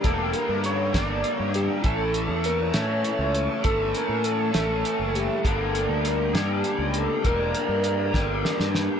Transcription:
Already playing: A#3 G5
0.03 E1 G2 D3 G3 A#3 D4 A4 E5, kick, closed hi-hat
0.07 G4
0.33 A#4, closed hi-hat
0.49 G2 A#4
0.64 C#5, closed hi-hat
0.92 G1 G2 D3 G3 A#3 D4 G4 D5, kick, snare, closed hi-hat
1.24 closed hi-hat
1.35 C#5
1.40 G2
1.54 G4, closed hi-hat
1.82 A1 A2 E3 A3 C#4 C#5 E5 A5, kick, closed hi-hat
1.86 A4
2.14 closed hi-hat
2.28 E2
2.44 A#4, closed hi-hat
2.72 A2 E3 A3 C#4 A4 C#5, snare, closed hi-hat
2.76 A2
3.05 closed hi-hat
3.19 C#2
3.35 closed hi-hat
3.62 G1 A2 E3 A3 C#4 A4, kick, closed hi-hat
3.95 A#4, closed hi-hat
4.09 A2
4.24 A4, closed hi-hat
4.52 A1 A2 E3 A3 C#4 A4, snare, closed hi-hat
4.85 closed hi-hat
4.99 F#1
5.15 G4, closed hi-hat
5.43 G1 G2 D3 G3 A#3 D4 D5 G5, kick, closed hi-hat
5.47 G4 A4
5.75 closed hi-hat
5.89 D2
6.05 A#4, closed hi-hat
6.34 G2 D3 G3 A#3 D4 G4, snare, closed hi-hat
6.64 closed hi-hat
6.78 C#2
6.94 closed hi-hat
6.98 A4
7.22 E1 G2 D3 G3 A#3 D4 G4, kick, closed hi-hat
7.26 A#4
7.54 closed hi-hat
7.69 G2
7.84 closed hi-hat
8.12 G1 G2 D3 G3 A#3 D4 G4, kick, snare
8.45 snare
8.60 G2, snare
8.75 snare

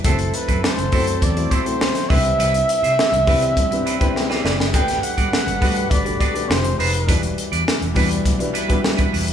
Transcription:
0.04 F#1 F#3 A3 C4 E4 F#4 A4 C5, kick, closed hi-hat
0.19 muted clean electric guitar stroke, closed hi-hat
0.34 B4, muted clean electric guitar stroke, closed hi-hat
0.48 F#2 F#3 C4 E4 B4, kick, closed hi-hat
0.64 C5, snare
0.78 F#1, muted clean electric guitar stroke, closed hi-hat
0.92 F#2 F#3 A3 C4 E4 F#4 A4 C5, kick, open hi-hat
1.07 muted clean electric guitar stroke, closed hi-hat
1.22 E2 D5, muted clean electric guitar stroke, kick, closed hi-hat
1.36 A3 C4 E4 F#4 C5, muted clean electric guitar stroke, closed hi-hat
1.51 F#3 C4 E4 A4 C5, kick, closed hi-hat
1.65 A3 C4 E4 F#4 C5, muted clean electric guitar stroke, closed hi-hat
1.81 muted clean electric guitar stroke, snare
1.95 muted clean electric guitar stroke, snare, closed hi-hat
2.09 C2 C3 G3 C4 D4 E4 G4 B4 E5, kick, open hi-hat
2.24 muted clean electric guitar stroke, closed hi-hat
2.38 C2 G3 C4 E4 B4, closed hi-hat
2.54 muted clean electric guitar stroke, closed hi-hat
2.68 muted clean electric guitar stroke, closed hi-hat
2.83 C3 G3 C4 E4 C5, closed hi-hat
2.99 snare
3.12 C2, muted clean electric guitar stroke, closed hi-hat
3.26 C3 G3 C4 D4 E4 G4 B4, kick, open hi-hat
3.42 muted clean electric guitar stroke, closed hi-hat
3.57 G2, muted clean electric guitar stroke, kick, closed hi-hat
3.71 C4 D4 E4 G4 B4, muted clean electric guitar stroke, closed hi-hat
3.86 G3 C4 E4 B4 B5, closed hi-hat
3.99 G3 C4 D4 E4 G4 B4, kick, closed hi-hat
4.14 G5, muted clean electric guitar stroke, snare
4.30 G3 C4 E4 B4, snare
4.44 F#1 G3 C4 E4 B4 D5, snare
4.59 muted clean electric guitar stroke, snare
4.73 G1 G3 A3 B3 D4 F#4 G4 A4 B4 F#5 G5, kick, closed hi-hat
4.80 B4
4.88 muted clean electric guitar stroke, snare, closed hi-hat
5.03 F#5, muted clean electric guitar stroke, closed hi-hat
5.17 G2 B3 D4 F#4 D5, kick, closed hi-hat
5.33 snare
5.46 G1, muted clean electric guitar stroke, closed hi-hat
5.61 G2 A3 B3 D4 F#4 G4 B4, kick, open hi-hat
5.75 muted clean electric guitar stroke, closed hi-hat
5.91 G1 D5, muted clean electric guitar stroke, kick, closed hi-hat
6.05 A3 D4 F#4 G4 B4, muted clean electric guitar stroke, closed hi-hat
6.20 B3 D4 F#4 B4 D5, kick, closed hi-hat
6.34 A3 D4 F#4 G4 B4, muted clean electric guitar stroke, closed hi-hat
6.48 F1 F3 G#3 C4 D#4 F4 G4 C5, muted clean electric guitar stroke, snare
6.64 muted clean electric guitar stroke, closed hi-hat
6.79 F1 G#3 D#4 F4 B4 C5, open hi-hat
6.93 muted clean electric guitar stroke, closed hi-hat
7.07 E1 E3 G3 B3 D4 E4 F#4 B4, kick, closed hi-hat
7.23 closed hi-hat
7.37 muted clean electric guitar stroke, closed hi-hat
7.52 E2 G3 D4 E4 D5, closed hi-hat
7.68 snare
7.81 E1, muted clean electric guitar stroke, closed hi-hat
7.94 E2 G3 D4 E4 F#4 B4, kick, open hi-hat
8.10 muted clean electric guitar stroke, closed hi-hat
8.25 B1, muted clean electric guitar stroke, kick, closed hi-hat
8.39 G3 D4 E4 F#4 B4, muted clean electric guitar stroke, closed hi-hat
8.53 G3 D4 E4 B4, closed hi-hat
8.68 G3 D4 E4 F#4 B4, kick, closed hi-hat
8.82 muted clean electric guitar stroke, snare
8.97 G3 D4 E4 B4, kick, closed hi-hat
9.12 E1 G3 D4 E4 B4, open hi-hat
9.27 muted clean electric guitar stroke, closed hi-hat

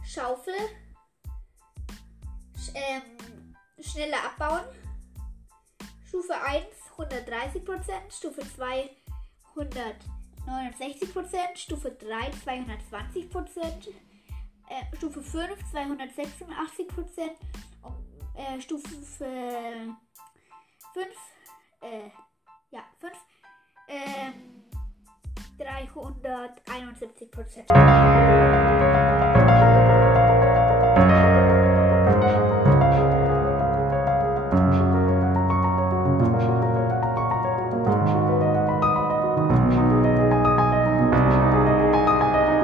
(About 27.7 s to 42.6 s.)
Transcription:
27.75 C#2 C#5
27.88 F5
28.02 G#4
28.15 A#4
28.28 G#4
28.41 C#5
28.53 F5
28.68 G#4
28.81 C#5
28.94 F5
29.08 G#4
29.22 F5
29.35 A#1 C#5
29.48 F5
29.62 A#4
29.75 C5
29.89 A#4
30.02 C#5
30.16 F5
30.29 A#4
30.42 C#5
30.56 F5
30.70 A#4
30.83 F5
30.96 F#2 C#5
31.09 D#5
31.23 A#4
31.36 C5
31.49 A#4
31.63 C#5
31.78 D#5
31.92 A#4
32.07 G#2 C5
32.22 F#5
32.36 G#4
32.51 A#4
32.65 C#2 C#5
32.81 F5
32.98 G#4
33.13 A#4
33.29 G#4
33.45 C#5
33.61 F5
33.77 G#4
33.92 C#5
34.07 F5
34.22 G#4
34.37 F5
34.52 F#2
34.66 C#3
34.80 F#4
34.94 A#4
35.08 C#5
35.22 F#5
35.36 A#5
35.50 C#6
35.64 A#5
35.78 C#5
35.92 F#4
36.05 C#3
36.20 A#2
36.34 A#3
36.48 F#4
36.62 A#4
36.76 C#5
36.90 F#5
37.03 A#5
37.17 C#6
37.31 A#5
37.45 C#5
37.58 F#4
37.73 A#3
37.86 G#2
38.01 D#3
38.15 F#4
38.29 B4
38.41 D#5
38.55 F#5
38.69 B5
38.82 D#6
38.96 B5
39.10 D#5
39.23 F#4
39.37 D#3
39.50 B1
39.63 B2
39.77 D#4
39.91 G#4
40.04 D#5
40.19 G#4
40.31 G#5
40.45 D#6
40.58 G#5
40.72 D#5
40.86 D#4
40.99 B2
41.12 C2
41.26 C3
41.40 D#4
41.54 G#4
41.66 D#5
41.80 G#4
41.94 G#5
42.07 D#6
42.21 G#5
42.34 D#5
42.48 D#4

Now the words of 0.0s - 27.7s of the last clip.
Schaufel, sch ähm, schneller abbauen. Stufe 1 130%, Stufe 2 169%, Stufe 3 220%, äh, Stufe 5 286% äh, Stufe 5, äh, ja, 5, ähm, 371%